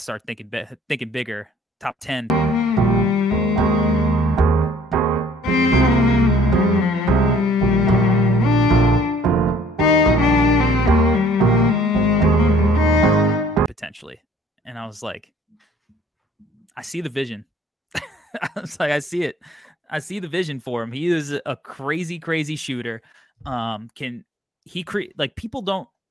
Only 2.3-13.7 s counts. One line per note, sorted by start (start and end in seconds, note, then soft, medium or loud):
2.30 2.45 D#2 medium
2.30 2.45 D#3 medium
2.30 2.45 G3 medium
2.30 2.45 A#3 medium
2.30 2.50 A#3 medium
2.30 2.45 G4 medium
2.52 2.78 A#3 medium
2.77 2.99 A#1 medium
2.77 3.00 A#2 medium
2.77 2.99 D#3 medium
2.77 3.32 G3 medium
2.77 2.99 G3 medium
2.77 2.99 A#3 medium
2.77 3.00 G4 medium
3.30 3.53 D#2 medium
3.30 3.54 D#2 medium
3.30 3.54 D#3 soft
3.30 4.38 G#3 medium
3.30 3.54 A#3 soft
3.30 3.54 C4 soft
3.30 3.54 G#4 soft
3.57 4.34 D#2 medium
3.57 4.35 D#3 medium
3.57 4.34 A#3 medium
3.57 4.35 C4 medium
3.57 4.36 G#4 medium
4.37 4.61 D#2 medium
4.37 4.61 D#3 medium
4.37 4.61 A#3 medium
4.37 4.61 C4 medium
4.37 4.61 G#4 medium
4.91 5.14 D#2 medium
4.91 5.15 D#2 medium
4.91 5.15 D#3 medium
4.91 5.15 A#3 medium
4.91 5.15 C4 medium
4.91 5.15 G#4 medium
5.45 5.68 F2 medium
5.45 5.69 F2 medium
5.45 5.69 F3 medium
5.45 5.69 G#3 soft
5.45 5.89 C4 medium
5.45 5.69 C4 soft
5.45 5.69 G#4 soft
5.71 6.49 C2 medium
5.71 6.49 C3 medium
5.71 6.48 F3 medium
5.71 6.49 G#3 medium
5.71 6.49 C4 medium
5.71 6.50 G#4 medium
5.88 6.29 A#3 medium
6.28 6.57 G#3 medium
6.52 6.75 F2 medium
6.52 6.76 F2 medium
6.52 6.76 F3 medium
6.52 6.82 G3 medium
6.52 6.76 G#3 medium
6.52 6.75 C4 medium
6.52 6.76 G#4 medium
6.81 7.10 F3 medium
7.07 7.30 C2 medium
7.07 7.30 C3 medium
7.07 7.30 F3 medium
7.07 7.30 G#3 medium
7.07 7.37 G#3 medium
7.07 7.30 C4 medium
7.07 7.30 G#4 medium
7.35 8.46 G3 medium
7.60 7.84 A#1 medium
7.60 7.84 A#2 medium
7.60 7.84 D#3 soft
7.60 7.84 G3 soft
7.60 7.84 A#3 soft
7.60 7.84 G4 soft
7.87 8.66 A#1 medium
7.87 8.66 A#2 medium
7.87 8.65 D#3 medium
7.87 8.66 G3 medium
7.87 8.67 A#3 medium
7.91 8.67 G4 medium
8.44 8.98 D4 medium
8.70 8.93 A#1 medium
8.70 8.93 A#2 medium
8.70 8.93 D3 medium
8.70 8.93 F3 medium
8.70 8.93 A#3 medium
8.70 8.93 F4 medium
9.24 9.47 F1 medium
9.24 9.47 F2 medium
9.24 9.47 D3 medium
9.24 9.47 F3 medium
9.24 9.47 A#3 medium
9.24 9.47 F4 medium
9.78 10.01 D#2 medium
9.78 10.02 D#2 soft
9.78 10.02 D#3 medium
9.78 10.01 G3 soft
9.78 10.02 A#3 soft
9.78 10.17 D#4 loud
9.78 10.02 G4 soft
10.04 10.83 A#1 medium
10.04 10.83 A#2 medium
10.04 10.82 D#3 medium
10.04 10.83 G3 medium
10.04 10.83 A#3 medium
10.08 10.84 G4 medium
10.21 10.62 D4 medium
10.60 10.88 C4 medium
10.87 11.10 D#2 medium
10.87 11.10 D#3 medium
10.87 11.10 G3 medium
10.87 11.16 A#3 medium
10.87 11.10 A#3 medium
10.87 11.10 G4 medium
11.14 11.42 G3 medium
11.40 11.64 A#1 medium
11.40 11.64 A#2 medium
11.40 11.64 D#3 medium
11.40 11.64 G3 medium
11.40 11.64 A#3 medium
11.40 11.70 A#3 medium
11.40 11.64 G4 medium
11.68 12.41 G#3 medium
11.94 12.17 G#1 medium
11.94 12.18 G#1 medium
11.94 12.18 G#2 medium
11.94 12.18 D#3 soft
11.94 12.18 G#3 soft
11.94 12.18 C4 soft
11.94 12.18 G#4 medium
12.20 12.99 D#1 medium
12.20 12.99 D#2 loud
12.20 12.99 D#2 medium
12.20 12.98 D#3 medium
12.20 12.99 G#3 medium
12.20 13.00 C4 medium
12.24 13.00 G#4 medium
12.39 12.50 A#3 medium
12.49 12.60 G#3 medium
12.58 12.68 G3 medium
12.67 12.78 G#3 medium
12.77 13.30 D#4 medium
13.02 13.26 G#1 medium
13.02 13.26 G#2 medium
13.02 13.26 D#3 medium
13.02 13.26 G#3 medium
13.02 13.26 C4 medium
13.02 13.26 G#4 medium
13.56 13.66 D#1 medium
13.56 13.66 D#2 medium
13.56 13.66 D#3 medium
13.56 13.66 G#3 medium
13.56 13.66 C4 medium
13.56 13.66 G#4 medium